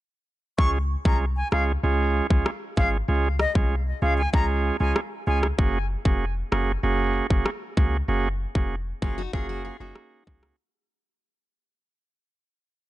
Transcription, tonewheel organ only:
0.58 G#3 C#4 F4 G#4
1.05 G#3 C#4 F4 G#4
1.52 G#3 C#4 F4 G#4
1.83 G#3 C#4 F4 G#4
2.30 G#3 C#4 F4 G#4
2.77 G#3 C#4 F4 G#4
3.08 G#3 C#4 F4 G#4
3.55 G#3 C#4 F4 G#4
4.02 G#3 C#4 F4 G#4
4.33 G#3 C#4 F4 G#4
4.80 G#3 C#4 F4 G#4
5.27 G#3 C#4 F4 G#4
5.58 A#3 C#4 F#4 G#4
6.05 A#3 C#4 F#4 G#4
6.52 A#3 C#4 F#4 G#4
6.83 A#3 C#4 F#4 G#4
7.30 A#3 C#4 F#4 G#4
7.77 A#3 C#4 F#4 G#4
8.08 A#3 C#4 F#4 G#4
8.55 A#3 C#4 F#4 G#4
9.02 A#3 C#4 F#4 G#4
9.33 A#3 C#4 F#4 G#4
9.80 A#3 C#4 F#4 G#4
10.27 A#3 C#4 F#4 G#4

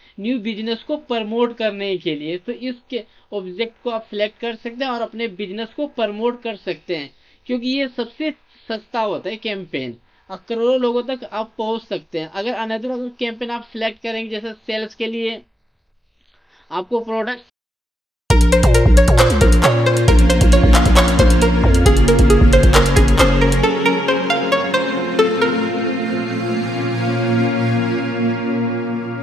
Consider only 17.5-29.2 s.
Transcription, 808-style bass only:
18.30 A#1
18.63 A#2
18.86 A#1
19.08 A#2
19.30 C#2
19.41 A#1
19.63 A#2
20.08 A#1
20.41 A#1
20.63 A#1
20.86 A#1
21.19 A#1
21.64 F2
21.86 F#1
22.19 F#1
22.41 F#1
22.63 F#1
22.97 F#1
23.19 F#1

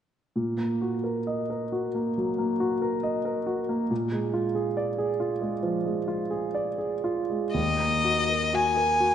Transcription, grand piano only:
0.36 A#2
0.58 A#3
0.81 F#4
1.04 A#4
1.27 D#5
1.50 A#4
1.72 F#4
1.95 A#3
2.18 F#3
2.38 A#3
2.60 F#4
2.82 A#4
3.03 D#5
3.25 A#4
3.47 F#4
3.69 A#3
3.91 A#2
4.12 G#3
4.33 F4
4.55 G#4
4.77 D5
4.98 G#4
5.20 F4
5.41 G#3
5.63 F3
5.85 G#3
6.08 F4
6.30 G#4
6.55 D5
6.78 G#4
7.04 F4
7.30 G#3
7.54 D#2
7.79 A#3
8.04 F#4
8.29 A#4
8.53 F#4
8.77 A#4
9.00 F#4

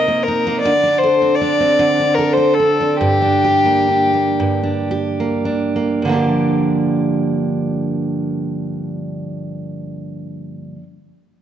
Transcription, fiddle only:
Already playing: D#5
0.23 A#4
0.60 D5
0.98 C5
1.35 D5
2.14 A#4
2.33 C5
2.54 A4
2.97 G4

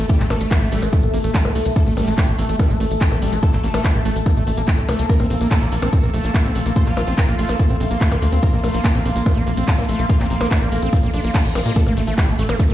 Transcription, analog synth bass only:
0.20 A1
0.30 A1
0.41 A1
0.62 A1
0.72 A1
0.82 A1
1.03 A1
1.14 A1
1.24 A1
1.45 C2
1.55 C2
1.66 C2
1.87 A1
1.97 A1
2.07 A1
2.28 A1
2.39 A1
2.49 A1
2.70 A1
2.80 A1
2.91 A1
3.12 A#1
3.22 A1
3.32 A1
3.53 A1
3.64 A1
3.74 A1
3.95 A1
4.05 A1
4.16 A1
4.37 A1
4.47 A1
4.57 A1
4.78 C2
4.89 C2
4.99 C2
5.20 A#1
5.30 A#1
5.41 A#1
5.62 A#1
5.72 A#1
5.82 A#1
6.03 A#1
6.14 A#1
6.24 A#1
6.45 C2
6.55 A#1
6.66 A#1
6.87 A#1
6.97 A#1
7.07 A#1
7.28 A#1
7.39 A#1
7.49 A#1
7.70 A#1
7.80 A#1
7.91 A#1
8.12 D2
8.22 D2
8.32 D2
8.53 A#1
8.64 A#1
8.74 A#1
8.95 A#1
9.05 A#1
9.16 A#1
9.37 A#1
9.47 A#1
9.57 A#1
9.78 C2
9.89 A#1
9.99 A#1
10.20 A#1
10.30 A#1
10.41 A#1
10.62 A#1
10.72 A#1
10.82 A#1
11.03 A#1
11.14 A#1
11.24 A#1
11.45 A#1
11.55 A#1
11.66 A#2
11.87 A1
11.97 A1
12.07 A1
12.28 A1
12.39 A1
12.49 A1
12.70 A1

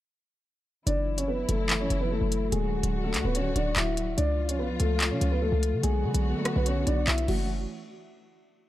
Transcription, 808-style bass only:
0.87 F#1
1.49 F#1
1.90 F#1
2.21 F#1
2.52 D1
2.83 D1
3.14 D2
3.25 D1
3.56 D1
3.76 D1
4.18 C#2
4.59 B1
4.69 C#2
4.80 C#2
5.11 C#3
5.21 C#2
5.42 D2
5.52 C#2
5.73 C#3
5.83 B1
6.04 D3
6.14 B1
6.56 B1
6.87 B1
7.08 B1
7.28 F#1

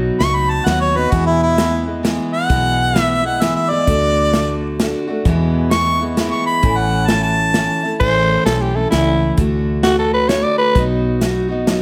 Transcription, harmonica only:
0.20 C#6
0.35 B5
0.50 A5
0.65 F#5
0.81 C#5
0.96 B4
1.11 F#4
1.26 E4
1.43 E4
2.34 F#5
3.01 E5
3.26 F#5
3.41 E5
3.56 E5
3.70 D5
5.71 C#6
6.31 C#6
6.46 B5
6.77 F#5
7.07 A5
7.23 A5

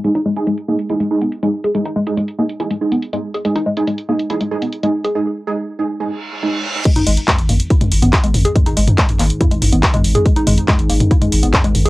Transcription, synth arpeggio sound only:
0.04 G#3
0.15 D#4
0.26 G#3
0.47 G#3
0.68 A#3
0.90 E4
1.00 G#3
1.22 B3
1.43 G#3
1.64 G#4
1.75 G#3
1.85 D#4
1.96 G#3
2.17 G#3
2.38 A#3
2.60 E4
2.70 G#3
2.92 B3
3.13 G#3
3.34 G#4
3.45 G#3
3.56 D#4
3.66 G#3
3.87 G#3
4.09 A#3
4.30 E4
4.41 G#3
4.62 B3
4.83 G#3
5.04 G#4
6.85 G#3
6.96 D#4
7.07 G#3
7.28 G#3
7.49 A#3
7.70 E4
7.81 G#3
8.02 B3
8.24 G#3
8.45 G#4
8.56 G#3
8.66 D#4
8.77 G#3
8.98 G#3
9.19 A#3
9.41 E4
9.51 G#3
9.73 B3
9.94 G#3
10.15 G#4
10.26 G#3
10.36 D#4
10.47 G#3
10.68 G#3
10.90 A#3
11.11 E4
11.22 G#3
11.43 B3
11.64 G#3
11.85 G#4

